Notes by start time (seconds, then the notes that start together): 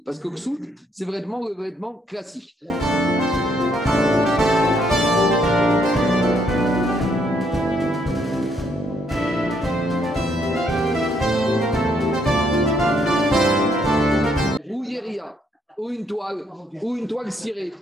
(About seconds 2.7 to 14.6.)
Already playing: C4
2.70 A#4
2.80 F2 A3 D4 A4, concert bass drum, snare
3.07 A3 C4 F4
3.19 C4 C5, snare
3.33 C2 C4, concert bass drum, snare
3.59 A3 C4 F4, snare
3.72 A#3 A#4, snare
3.85 A1 A3 D4 A4, concert bass drum, snare
4.12 A3 C4 F4, snare
4.24 G3 G4, snare
4.37 A1 A3 C4 A4, concert bass drum, snare
4.64 A3 C4 F4
4.77 F3 F4
4.90 A#1 A#3 D4 D5, concert bass drum, snare, crash
5.17 G3 D4 G4
5.29 C4 C5, snare
5.42 A#1 A#3 D4 A#4, concert bass drum, snare
5.69 G3 D4 G4, snare
5.82 C4 C5, snare
5.94 B1 B3 D4 D5, concert bass drum, snare
6.21 G3 A3 D4 F4 A4, snare
6.35 snare
6.47 B1 B3 D4 B4, concert bass drum, snare
6.74 G3 D4 F4
6.87 G3 G4
6.99 C2 E3 E4, concert bass drum, snare
7.27 G3 C4 E4
7.40 snare
7.53 G1, concert bass drum, snare
7.79 G3 C4 E4, snare
7.93 snare
8.05 C2, concert bass drum, snare
8.32 G3 C4 E4
8.58 G1, concert bass drum, snare
8.85 G3 C4 E4
9.10 A#1 D4 E4 E5, concert bass drum, snare, crash
9.37 A3 D4 F4
9.49 D4 D5, snare
9.63 F2 C4 C5, concert bass drum, snare
9.89 A3 D4 F4, snare
10.02 D4 D5, snare
10.15 E2 E4 E5, concert bass drum, snare
10.42 A#3 E4 G4, snare
10.55 F4 F5, snare
10.67 E2 A#3 G4 G5, concert bass drum, snare
10.94 A#3 E4 G4 E5
11.20 A2 A3 C4 C5, concert bass drum, snare
11.47 A3 E4 G4
11.60 A#3 A#4, snare
11.73 E2 A3 C4 A4, concert bass drum, snare
11.99 A3 E4 G4, snare
12.13 C4 C5, snare
12.25 D2 D4 F4 D5, concert bass drum, snare
12.52 A3 D4 F4, snare
12.65 E4 E5, snare
12.78 A1 D4 F4 F5, concert bass drum, snare
13.05 A3 D4 F4 D5
13.31 G2 C4 E4 C5, concert bass drum, snare, crash
13.57 A#3 D4 G4
13.71 A#3 A#4, snare
13.83 D2 A3 D4 A4, concert bass drum, snare
14.10 A#3 D4 G4, snare
14.23 A#3 A#4, snare
14.36 C2 C4 C5, concert bass drum, snare